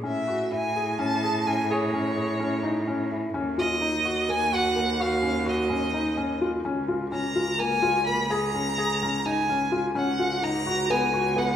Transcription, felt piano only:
0.04 C#4
0.28 F#4
0.52 E4
0.76 G#4
0.99 C#4
1.23 G#4
1.46 C#4
1.70 G#4
1.94 C#4
2.16 G#4
2.40 C#4
2.63 D#4
2.88 C#4
3.11 E4
3.34 C#4
3.58 F4
3.81 D#4
4.05 F#4
4.29 A#3
4.52 F#4
4.76 A#3
5.00 F#4
5.23 C#4
5.46 F#4
5.70 C#4
5.94 D#4
6.17 C#4
6.41 F4
6.65 C#4
6.88 F4
7.12 C#4
7.36 F4
7.59 A#3
7.82 F4
8.07 A#3
8.30 G#4
8.54 C#4
8.78 G#4
9.02 C#4
9.26 D#4
9.49 C#4
9.72 F4
9.95 C#4
10.19 F4
10.43 D#4
10.66 F#4
10.90 B3
11.14 F#4
11.36 B3

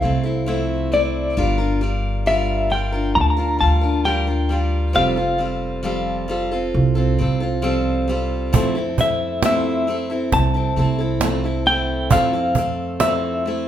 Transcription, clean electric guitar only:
Already playing: F5
0.94 D5
2.27 E5
2.72 G5
3.15 A#5
3.21 A5
3.30 A#5
3.61 A5
4.05 G5
4.96 F5
9.01 E5
9.46 E5
10.34 A5
11.67 G5
12.12 F5
13.01 E5

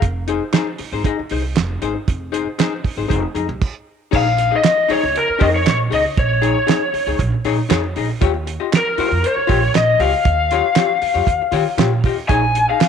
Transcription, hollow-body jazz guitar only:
0.28 D#4 G#4 C5
0.53 D#4 G#4 C5
0.79 muted hollow-body jazz guitar stroke
0.93 D#4 G#4 C5
1.05 D#4 G#4 D#5
1.19 muted hollow-body jazz guitar stroke
1.31 D#4 G#4 C5
1.44 muted hollow-body jazz guitar stroke
1.55 muted hollow-body jazz guitar stroke
1.70 muted hollow-body jazz guitar stroke
1.82 D#4 G#4 C5
1.96 muted hollow-body jazz guitar stroke
2.32 D#4 G#4 C5
2.58 D#4 G#4 C5
2.84 muted hollow-body jazz guitar stroke
2.98 D#4 G#4 C5
3.08 D#4 G#4 C5
3.21 muted hollow-body jazz guitar stroke
3.35 D#4 G#4 D#5
3.48 muted hollow-body jazz guitar stroke
4.11 D#4 G#4 C#5
4.26 muted hollow-body jazz guitar stroke
4.38 muted hollow-body jazz guitar stroke
4.51 D#4 G#4 D#5
4.64 muted hollow-body jazz guitar stroke
4.76 muted hollow-body jazz guitar stroke
4.88 D#4 G#4 C#5
5.03 muted hollow-body jazz guitar stroke
5.15 muted hollow-body jazz guitar stroke
5.27 muted hollow-body jazz guitar stroke
5.39 D#4 G#4 C#5
5.53 muted hollow-body jazz guitar stroke
5.65 muted hollow-body jazz guitar stroke
5.90 D#4 G#4 C#5
6.04 muted hollow-body jazz guitar stroke
6.42 D#4 G#4 C#5
6.67 D#4 G#4 C#5
6.93 muted hollow-body jazz guitar stroke
7.07 D#4 G#4 C#5
7.33 muted hollow-body jazz guitar stroke
7.45 D#4 G#4 C#5
7.59 muted hollow-body jazz guitar stroke
7.69 D#4 G#4 C#5
7.84 muted hollow-body jazz guitar stroke
7.96 D#4 G#4 D#5
8.10 muted hollow-body jazz guitar stroke
8.21 F4 G4 C#5
8.34 muted hollow-body jazz guitar stroke
8.46 muted hollow-body jazz guitar stroke
8.60 F4 G4 D#5
8.72 muted hollow-body jazz guitar stroke
8.87 muted hollow-body jazz guitar stroke
8.98 F4 G4 C#5
9.11 muted hollow-body jazz guitar stroke
9.23 muted hollow-body jazz guitar stroke
9.36 muted hollow-body jazz guitar stroke
9.47 F4 G4 C#5
9.62 muted hollow-body jazz guitar stroke
9.74 muted hollow-body jazz guitar stroke
10.00 F4 G4 C#5
10.14 muted hollow-body jazz guitar stroke
10.52 F4 G4 C#5
10.76 F4 G4 C#5
11.02 muted hollow-body jazz guitar stroke
11.14 F4 G4 C#5
11.42 muted hollow-body jazz guitar stroke
11.52 F4 G4 C#5
11.78 F4 G4 C#5
11.93 muted hollow-body jazz guitar stroke
12.05 F4 G4 D#5
12.19 muted hollow-body jazz guitar stroke
12.30 D#4 G#4 C#5
12.44 muted hollow-body jazz guitar stroke
12.57 muted hollow-body jazz guitar stroke
12.70 D#4 G#4 D#5
12.82 muted hollow-body jazz guitar stroke

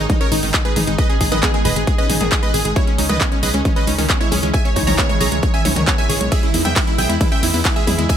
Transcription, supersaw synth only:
0.10 D#4
0.21 A#4 C#5
0.32 D#4
0.43 D#4
0.54 D#4
0.65 G#4 B4
0.76 D#4
0.87 D#4
0.98 B4 D#5
1.09 G#4
1.21 G#4
1.32 B4 D#5
1.43 G#4
1.54 G#4
1.65 B4 D#5
1.76 G#4
1.87 G#4
1.98 B4 D#5
2.10 G#4
2.21 G#4
2.32 G#4
2.43 B4 D#5
2.54 G#4
2.65 G#4
2.76 E4 C#5
2.87 C#4
2.98 C#4
3.09 B4 D#5
3.21 C#4
3.32 C#4
3.43 B4 D#5
3.54 C#4
3.65 C#4
3.76 B4 D#5
3.87 C#4
3.98 C#4
4.10 C#4
4.21 E4 C#5
4.32 C#4
4.43 C#4
4.54 E5 G#5
4.65 C#5
4.76 C#5
4.87 C#5 A#5
4.98 C#5
5.09 C#5
5.20 C#5 A#5
5.32 C#5
5.43 C#5
5.54 E5 G#5
5.65 C#5
5.76 C#5
5.87 C#5
5.98 E5 G#5
6.09 C#5
6.21 C#5
6.32 G#4 E5
6.43 E4
6.54 E4
6.65 E5 G5
6.76 E4
6.87 E4
6.98 E5 G5
7.09 E4
7.21 E4
7.32 E5 G5
7.43 E4
7.54 E4
7.65 E4
7.76 G#4 E5
7.87 E4
7.98 E4
8.09 E5 G#5

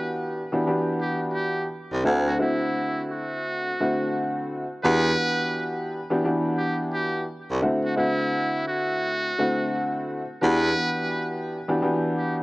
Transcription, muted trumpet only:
Already playing: B4
1.01 G4
1.34 G4
2.27 F#4
2.41 E4
3.11 F#4
4.84 B4
6.58 G4
6.94 G4
7.85 F#4
7.98 E4
8.68 F#4
10.43 B4
12.18 G4

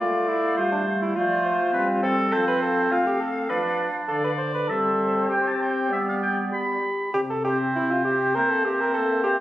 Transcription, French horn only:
0.00 A3
0.57 G3
1.16 F3
1.75 G3
2.34 F3
2.92 A3
3.50 F3
4.09 D3
4.69 G3
5.30 C4
5.91 G3
6.53 G4
7.14 C3
7.74 C3
8.34 A#3
8.94 A#3

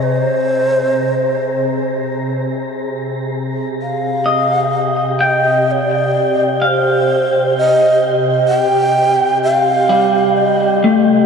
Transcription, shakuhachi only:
0.03 C5
3.82 F5
5.25 D#5
5.71 C#5
5.84 D5
6.66 C5
7.58 D#5
8.48 G5
9.44 F5
10.37 D#5

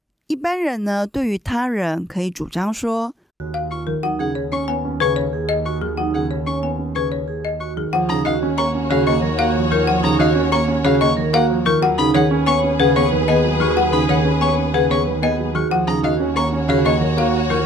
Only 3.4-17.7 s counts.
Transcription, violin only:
3.71 C#6
4.20 F#5
4.52 C#6
5.01 C#6
5.65 C#6
6.14 F#5
6.46 C#6
6.95 C#6
7.60 C#6
8.09 A#5
8.25 F5
8.58 C#6
8.90 F5
9.06 C#6
9.39 F#5
9.71 C#6
10.04 A#5
10.20 F5
10.52 C#6
10.85 F5
11.01 C#6
11.33 F#5
11.65 C#6
11.98 B5
12.14 F#5
12.47 C#6
12.80 F#5
12.96 C#6
13.28 G#5
13.60 C#6
13.92 B5
14.09 F#5
14.41 C#6
14.74 F#5
14.90 C#6
15.23 G#5
15.55 C#6
15.87 A#5
16.04 F5
16.36 C#6
16.68 F5
16.85 C#6
17.50 C#6

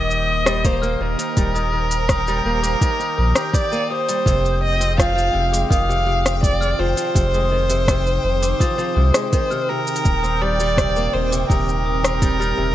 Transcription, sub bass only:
Already playing: D#1
1.00 D#1
1.37 D#1
2.45 D#1
3.18 A#1
4.26 F1
5.35 F1
5.71 F1
6.79 F1
7.15 F1
8.24 F1
8.96 C2
10.05 D#1
11.14 D#1
11.50 D#1
12.59 D#1

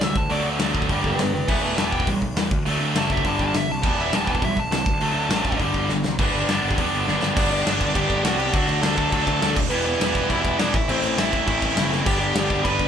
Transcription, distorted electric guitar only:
0.01 E3 G3
0.30 D3 F#3 A3
0.60 D3 F#3 A3
0.89 G2 D3 G3
1.19 G2 D3
1.48 E3 G3 B3
1.78 E3 G3 B3
2.07 E3 G3
2.38 E3 G3
2.66 D3 F#3 A3
2.95 D3 F#3 A3
3.25 G2 D3 G3
3.54 G2 D3
3.83 E3 G3 B3
4.12 E3 G3 B3
4.42 E3 G3
4.72 E3 G3
5.02 D3 F#3 A3
5.31 D3 F#3 A3
5.59 G2 D3 G3
5.89 G2 D3
6.19 G2 D3 G3 B3 D4
6.49 G2 D3 G3 B3 D4
6.78 G2 D3 G3 B3 D4
7.08 G2 D3 G3 B3 D4
7.36 G2 D3 G3 B3 D4
7.65 G2 D3 G3 B3 D4
7.94 G2 D3 G3 B3 D4
8.24 G2 D3 G3 B3 D4
8.53 D3 F#3 A3 D4
8.83 D3 F#3 A3 D4
9.13 D3 F#3 A3 D4
9.42 D3 F#3 A3 D4
9.70 E3 G3 B3 E4
10.01 E3 G3 B3 E4
10.29 E3 G3 B3 E4
10.59 E3 G3 B3 E4
10.88 A2 E3 A3 C4 E4
11.18 A2 E3 A3 C4 E4
11.48 A2 E3 A3 C4 E4
11.78 A2 E3 A3 C4 E4
12.07 G2 D3 G3 B3 D4
12.36 G2 D3 G3 B3 D4
12.65 G2 D3 G3 B3 D4

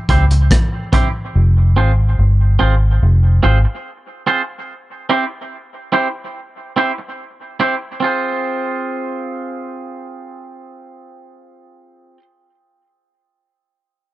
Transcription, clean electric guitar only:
0.09 C4 E4 G4 C5
0.32 muted clean electric guitar stroke
0.93 C4 E4 G4 C5
1.76 C4 F4 G#4 C5
2.59 C4 F4 G#4 C5
3.43 C4 F4 G#4 C5
3.65 muted clean electric guitar stroke
4.27 C4 F4 G#4 C5
5.09 C4 E4 G4 C5
5.92 C4 E4 G4 C5
6.76 C4 E4 G4 C5
6.98 muted clean electric guitar stroke
7.60 C4 E4 G4 C5
8.00 C4 F4 G#4
8.05 C5

